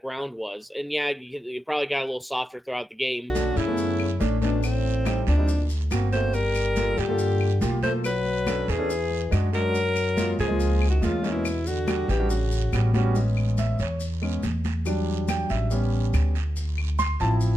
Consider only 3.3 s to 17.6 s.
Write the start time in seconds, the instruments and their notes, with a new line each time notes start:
Already playing: upright bass B1, trombone D3, alto saxophone F#4
3.34 grand piano A3 C#4 D4, high conga, short guiro, maracas
3.56 upright bass F#2, trombone C#3, alto saxophone E4, short guiro, maracas
3.67 grand piano A3 B3 C#4
3.77 high conga, long guiro, maracas
4.00 high conga, claves
4.20 upright bass A1, grand piano A3 C#4 D4, high conga, short guiro, maracas
4.41 trombone B2, grand piano A3 C#4 D4, alto saxophone D4, high conga, short guiro, maracas
4.63 trombone A2, alto saxophone C4, long guiro, claves, maracas
4.85 high conga
5.05 grand piano G3 C4 D#4, high conga, short guiro, claves, maracas
5.27 upright bass D2, trombone A#2, alto saxophone D4, high conga, short guiro, maracas
5.37 grand piano G3 C4 D#4
5.48 high conga, long guiro, maracas
5.70 high conga, maracas
5.91 upright bass G1, grand piano A#3 C4 F#4, high conga, short guiro, claves, maracas
6.12 trombone A3, grand piano A#3 C4 F#4, alto saxophone C5, high conga, short guiro, maracas
6.33 trombone G3, alto saxophone A#4, high conga, long guiro, maracas
6.55 high conga, claves, maracas
6.76 grand piano A#3 F4 A4, high conga, short guiro, maracas
6.97 upright bass G2, trombone D3, alto saxophone G4, short guiro, maracas
7.08 grand piano A#3 F4 A4
7.18 high conga, long guiro, maracas
7.40 high conga, claves
7.61 upright bass B1, grand piano A#3 F4 G4, high conga, short guiro, maracas
7.82 trombone A3, grand piano A#3 F4 A4, alto saxophone C5, high conga, short guiro, maracas
8.04 trombone F#3, alto saxophone B4, high conga, long guiro, claves, maracas
8.25 high conga
8.47 grand piano C#4 D4 A4, high conga, short guiro, claves, maracas
8.68 upright bass E2, trombone E3, alto saxophone G#4, high conga, short guiro, maracas
8.78 grand piano C#4 D4 A4
8.89 high conga, long guiro, maracas
9.10 high conga
9.31 upright bass F#2, grand piano G#3 D4 F#4, high conga, short guiro, claves, maracas
9.53 trombone F#3, grand piano G#3 D4 F#4, alto saxophone A#4, high conga, short guiro, maracas
9.74 high conga, long guiro, maracas
9.95 high conga, claves, maracas
10.16 grand piano G#3 A#3 F4, high conga, short guiro, maracas
10.39 upright bass C#2, trombone F3, alto saxophone G#4, short guiro, maracas
10.48 grand piano G#3 A#3 F4
10.60 high conga, long guiro, maracas
10.81 high conga, claves
10.89 trombone D#3, alto saxophone F#4
11.01 upright bass E2, trombone C#3, grand piano G#3 A#3 F4, alto saxophone F4, high conga, short guiro, maracas
11.23 grand piano G#3 A#3 C#4, short guiro, maracas
11.32 trombone B2, alto saxophone E4
11.45 high conga, long guiro, claves, maracas
11.66 trombone D3, alto saxophone F#4, high conga, maracas
11.87 grand piano G3 D4 F#4, high conga, short guiro, claves, maracas
12.08 upright bass A1, trombone E3, alto saxophone G4, high conga, short guiro, maracas
12.19 grand piano G3 D4 F#4
12.30 trombone C#3, alto saxophone F#4, high conga, long guiro, maracas
12.51 high conga, maracas
12.73 upright bass A1, grand piano G3 B3 C#4 F#4, high conga, short guiro, claves, maracas
12.94 grand piano G3 B3 C#4 F#4, high conga, short guiro, maracas
13.15 grand piano G#3 B3 C#4, long guiro, maracas
13.37 high conga, claves
13.57 grand piano E5, high conga, short guiro, maracas
13.79 upright bass E2, grand piano C#5, short guiro, maracas
14.00 high conga, long guiro, maracas
14.22 grand piano G#3 B3 C#4, high conga, claves
14.43 upright bass E2, high conga, short guiro, maracas
14.65 high conga, short guiro, maracas
14.86 grand piano F#3 G3 D4, high conga, long guiro, claves, maracas
15.08 high conga
15.28 grand piano G5, high conga, short guiro, claves, maracas
15.49 upright bass A1, grand piano E5, high conga, short guiro, maracas
15.71 grand piano G3 B3 C#4, high conga, long guiro, maracas
15.92 high conga
16.13 upright bass D2, high conga, short guiro, claves, maracas
16.35 high conga, short guiro, maracas
16.56 high conga, long guiro, maracas
16.78 high conga, claves
16.99 grand piano C6, high conga, short guiro, maracas
17.20 upright bass A1, grand piano F3 C4 E4 A5, short guiro, maracas
17.41 high conga, long guiro, maracas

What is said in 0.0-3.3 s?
ground was, and yeah, you, you probably got a little softer throughout the game,